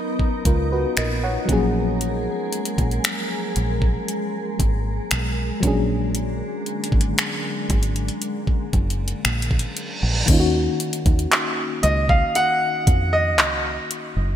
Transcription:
Already playing: F#3 B3 C#4 D#4 A#4
0.19 kick
0.45 C#2 F4 A#4, kick, closed hi-hat
0.72 F#4 B4
0.97 A#1 A#4 D#5, finger snap, closed hi-hat
1.23 C#5 F#5
1.45 A#1 F#3 G#3 A#3 C#4 G#4, kick, closed hi-hat
1.51 F3 G#4
2.01 closed hi-hat
2.53 closed hi-hat
2.65 closed hi-hat
2.78 A#1, kick, closed hi-hat
2.91 closed hi-hat
3.04 finger snap, closed hi-hat
3.56 A#1, closed hi-hat
3.82 kick
4.08 closed hi-hat
4.59 G#1, kick, closed hi-hat
5.11 B1, finger snap, closed hi-hat
5.60 A#1 D3 F#3 G#3 A#3 C#4, kick, closed hi-hat
5.66 D4 G#4
6.15 closed hi-hat
6.66 closed hi-hat
6.84 closed hi-hat
6.92 G#1, kick
7.01 closed hi-hat
7.18 finger snap, closed hi-hat
7.70 G#1, kick, closed hi-hat
7.83 closed hi-hat
7.96 closed hi-hat
8.08 closed hi-hat
8.22 closed hi-hat, reverse cymbal
8.47 kick
8.73 F#1, kick, closed hi-hat
8.90 closed hi-hat
9.08 closed hi-hat
9.25 A#1, finger snap, closed hi-hat
9.42 closed hi-hat
9.51 kick
9.59 closed hi-hat
9.77 closed hi-hat
10.03 A#1
10.26 D#2 D#3 A#3 C#4, kick, closed hi-hat, crash
10.31 D#4 F4
10.40 F#4
10.80 closed hi-hat
10.93 closed hi-hat
11.06 D#2, kick, closed hi-hat
11.19 closed hi-hat
11.32 clap, closed hi-hat
11.83 C#2 D#5, closed hi-hat
12.09 F5, kick
12.35 F#5, closed hi-hat
12.87 F2, kick, closed hi-hat
13.13 D#5
13.38 C#2, clap, closed hi-hat
13.91 closed hi-hat
14.16 F#1

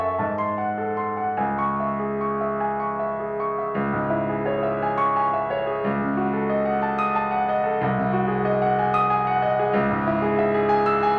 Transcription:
Already playing: F#2 A4 A5 C#6
0.00 E5
0.18 G#2 A5
0.38 C6
0.58 F#5
0.78 A4
0.97 C6
1.17 F#5
1.37 C#2 G#5
1.58 C#6
1.80 E5
1.99 G#4
2.21 C#6
2.41 E5
2.60 G#5
2.80 C#6
2.99 E5
3.20 G#4
3.40 C#6
3.59 E5
3.75 C#2
3.93 G#2
4.10 E4
4.29 G#4
4.46 C#5
4.63 E5
4.82 G#5
4.98 C#6
5.16 G#5
5.33 E5
5.50 C#5
5.67 G#4
5.84 C#2
6.01 C#3
6.17 F#4
6.33 A4
6.49 D#5
6.65 F#5
6.82 A5
6.98 D#6
7.15 A5
7.31 F#5
7.49 D#5
7.63 A4
7.81 C2
7.97 C3
8.13 F#4
8.28 G#4
8.45 D#5
8.62 F#5
8.79 G#5
8.94 D#6
9.10 G#5
9.27 F#5
9.42 D#5
9.59 G#4
9.73 C#2
9.90 G#2
10.07 E4
10.22 G#4
10.38 E5
10.54 G#4
10.69 G#5
10.86 E6
11.03 G#5

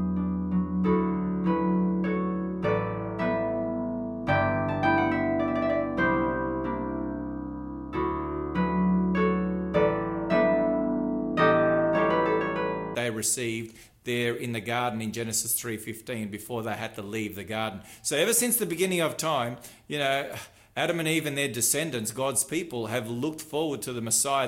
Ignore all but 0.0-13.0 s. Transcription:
Already playing: E2 F#3 B3 D4 G#4 D5 E5
0.16 D4
0.51 F#3
0.84 D2 E4 F#4 A4
1.44 F#3 C#4 E4 B4
2.04 F#4 A4 C#5
2.62 A1 A2 A4 B4 D5
3.18 G3 B3 E4 A4 B4 E5
4.27 G1 G2 D5 E5 G5
4.68 A5
4.83 A3 B3 E4 G5
4.98 F#5
5.11 E5
5.39 D5
5.48 E5
5.55 D5
5.62 E5
5.69 D5
5.97 C2 E4 G4 C5
6.64 A#3 D4 E4
7.93 D2 E4 F#4 A4
8.55 F#3 C#4 E4 B4
9.15 F#4 A4 C#5
9.74 A1 A4 B4 D5
10.30 G3 B3 D4 A4 B4 E5
11.37 A1 G4 A4 D#5
11.93 G3 C#4 F4 A4 C#5
11.98 G4
12.10 B4
12.26 A4
12.41 C#5
12.56 B4

